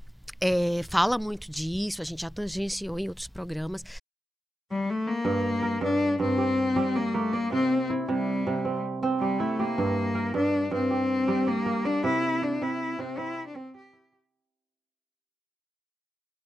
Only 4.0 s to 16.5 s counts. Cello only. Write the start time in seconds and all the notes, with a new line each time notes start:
4.71 G3
4.90 A3
5.07 A#3
5.83 D4
6.21 C4
6.96 A#3
7.14 A3
7.33 A#3
7.52 C4
8.09 G3
9.20 G3
9.39 A3
9.60 A#3
10.36 D4
10.74 C4
11.48 A#3
11.85 D4
12.05 E4
12.43 D4
12.62 E4
13.00 C4
13.18 E4
13.47 D4
13.56 C4
13.76 G4